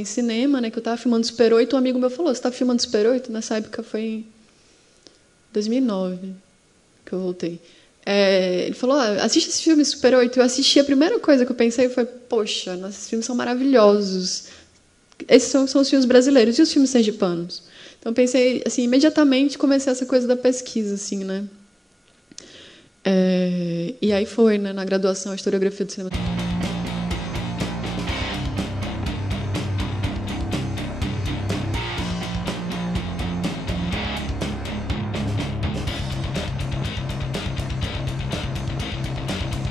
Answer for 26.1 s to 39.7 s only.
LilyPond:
<<
  \new Staff \with { instrumentName = "Distorted electric guitar" } { \clef bass \time 4/4 \key bes \dorian \tempo 4 = 123 <bes, f>8 <bes, f>8 <bes, f>8 <bes, f>8 <bes, f>8 <bes, f>8 <bes, f>8 <bes, f>8 | <c, g, c>8 <c, g,>8 <c, g,>8 <c, g,>8 <c, g,>8 <c, g,>8 <c, g,>8 <c, g,>8 | <c, g,>8 <c, g,>8 <c, g,>8 <c, g,>8 <c, g,>8 <c, g,>8 <c, g,>8 <bes, f bes>8 | <bes, f>8 <bes, f>8 <bes, f>8 <bes, f>8 <bes, f>8 <bes, f>8 <bes, f>8 <bes, f>8 |
<des, aes, des>8 <des, aes,>8 <des, aes,>8 <des, aes,>8 <des, aes,>8 <des, aes,>8 <des, aes,>8 <des, aes,>8 | r1 | r1 | }
  \new Staff \with { instrumentName = "Distorted electric guitar" } { \clef bass \time 4/4 \key bes \dorian <bes, f>8 <bes, f>8 <bes, f>8 <bes, f>8 <bes, f>8 <bes, f>8 <bes, f>8 <bes, f>8 | <c, g, c>8 <c, g,>8 <c, g,>8 <c, g,>8 <c, g,>8 <c, g,>8 <c, g,>8 <c, g,>8 | <c, g,>8 <c, g,>8 <c, g,>8 <c, g,>8 <c, g,>8 <c, g,>8 <c, g,>8 <bes, f bes>8 | <bes, f>8 <bes, f>8 <bes, f>8 <bes, f>8 <bes, f>8 <bes, f>8 <bes, f>8 <bes, f>8 |
<des, aes, des>8 <des, aes,>8 <des, aes,>8 <des, aes,>8 <des, aes,>8 <des, aes,>8 <des, aes,>8 <des, aes,>8 | c,16 c,16 c,16 c,16 ees,16 c,16 c,16 c,16 aes,16 c,16 c,16 c,16 fis,16 c,16 c,16 c,16 | c,16 c,16 c,16 c,16 ees,16 c,16 c,16 c,16 aes,16 c,16 c,16 c,16 fis,16 c,16 c,16 c,16 | }
  \new Staff \with { instrumentName = "Fingered electric bass" } { \clef bass \time 4/4 \key bes \dorian bes,,4 bes,,8 bes,,8 aes,,8 bes,,8 bes,,4 | c,,4 c,,8 c,,8 g,,8 g,,8 bes,,8 bes,,8 | c,,4 c,8 c,,8 bes,,8 c,,8 c,,8 bes,,8 | bes,,4 bes,,8 bes,,8 f,,8 f,,8 aes,,8 ees,,8 |
des,,4 des,8 des,,8 bes,,8 des,,8 des,,4 | c,,16 c,,16 c,,16 c,,16 ees,,16 c,,16 c,,16 c,,16 aes,,16 c,,16 c,,16 c,,16 fis,,16 c,,16 c,,16 c,,16 | c,,16 c,,16 c,,16 c,,16 ees,,16 c,,16 c,,16 c,,16 aes,,16 c,,16 c,,16 c,,16 fis,,16 c,,16 c,,16 c,,16 | }
  \new DrumStaff \with { instrumentName = "Drums" } \drummode { \time 4/4 <bd cymr>16 bd16 cymr16 bd16 <cymr sn>8 cymr8 <bd cymr>8 <bd cymr>8 <cymr sn>8 sn16 sn16 | <cymc bd>16 bd16 cymr16 bd16 <cymr sn>8 cymr8 <bd cymr>8 <bd cymr>8 <cymr sn>8 <bd cymr>8 | <bd cymr>16 bd16 cymr16 bd16 <cymr sn>8 cymr8 <bd cymr>8 <bd cymr>8 <cymr sn>8 <bd cymr>8 | <cymc bd>16 bd16 cymr16 bd16 <cymr sn>8 cymr8 <bd cymr>8 <bd cymr>8 <cymr sn>8 <bd cymr>8 |
<bd cymr>16 bd16 cymr16 bd16 <cymr sn>8 cymr8 <bd tommh>8 sn16 sn16 sn8 tomfh16 sn16 | <cymc bd>16 bd16 <bd cymr>16 bd16 <cymr sn>16 bd16 <bd cymr>16 bd16 <bd cymr>16 bd16 <bd cymr>16 bd16 <cymr sn>16 bd16 <bd cymr>16 bd16 | <bd cymr>16 bd16 <bd cymr>16 bd16 <cymr sn>16 bd16 <bd cymr>16 bd16 <bd cymr>16 bd16 <bd cymr>16 bd16 <cymr sn>16 bd16 <bd cymr>16 bd16 | }
>>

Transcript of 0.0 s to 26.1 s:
cinema, né, que eu estava filmando Super 8, um amigo meu falou: "Você está filmando Super 8?" Nessa época foi em 2009 que eu voltei. É, ele falou: ah, assiste esse filme Super 8. Eu assisti, a primeira coisa que eu pensei foi: poxa, esses filmes são maravilhosos. Esses são, são os filmes brasileiros e os filmes sergipanos. Então pensei, assim, imediatamente comecei essa coisa da pesquisa, assim, né? É, e aí foi, né, na graduação, a historiografia do cinema